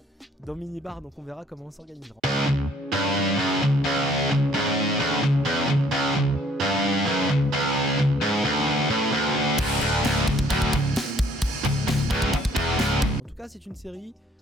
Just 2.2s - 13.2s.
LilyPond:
<<
  \new Staff \with { instrumentName = "Analog synth pad" } { \time 4/4 \key cis \minor \tempo 4 = 131 << { cis''1~ | cis''1 | b'1~ | b'1 |
r1 | r1 | } \\ { <e cis' gis'>1~ | <e cis' gis'>1~ | <e cis' gis'>1~ | <e cis' gis'>1 |
r1 | r1 | } >> }
  \new Staff \with { instrumentName = "Distorted electric guitar" } { \clef bass \time 4/4 \key cis \minor cis,8 cis,8 r8 g,4 fis,8 cis,8 cis,8~ | cis,8 cis,8 gis,4 d,8 cis,8 e,8 cis,8 | cis,8 cis,8 r8 g,4 fis,8 cis,8 cis,8~ | cis,8 cis,8 gis,8 d,4 a,8 d,4 |
cis,8 d,8 cis,8 cis,8 d,8 cis,8 r4 | r8 cis,8 cis,8 cis,8 r8 e,8 cis,8 cis,8 | }
  \new Staff \with { instrumentName = "Distorted electric guitar" } { \clef bass \time 4/4 \key cis \minor cis,8 cis,8 r8 g,4 fis,8 cis,8 cis,8~ | cis,8 cis,8 gis,4 d,8 cis,8 e,8 cis,8 | cis,8 cis,8 r8 g,4 fis,8 cis,8 cis,8~ | cis,8 cis,8 gis,8 d,4 a,8 d,4 |
cis,8 d,8 cis,8 cis,8 d,8 cis,8 r4 | r8 cis,8 cis,8 cis,8 r8 e,8 cis,8 cis,8 | }
  \new Staff \with { instrumentName = "Distorted electric guitar" } { \clef bass \time 4/4 \key cis \minor r1 | r1 | r1 | r1 |
cis,8 d,8 cis,8 cis,8 d,8 cis,8 r4 | r8 cis,8 cis,8 cis,8 r8 e,8 cis,8 cis,8 | }
  \new Staff \with { instrumentName = "Picked electric bass" } { \clef bass \time 4/4 \key cis \minor r1 | r1 | r1 | r1 |
cis,,8 d,,8 cis,,8 cis,,8 d,,8 cis,,8 r4 | r8 cis,,8 cis,,8 cis,,8 r8 e,,8 cis,,8 cis,,8 | }
  \new DrumStaff \with { instrumentName = "Drums" } \drummode { \time 4/4 r4 r4 r4 r4 | r4 r4 r4 r4 | r4 r4 r4 r4 | r4 r4 r4 r4 |
<cymc bd>8 cymc8 <cymc sn>8 <cymc bd>16 bd16 <cymc bd>16 bd16 <cymc bd>8 <cymc sn>8 <cymc bd>8 | <cymc bd>8 cymc8 <cymc sn>8 <cymc bd>16 bd16 <cymc bd>16 bd16 <cymc bd>8 <cymc sn>8 <cymc bd>8 | }
>>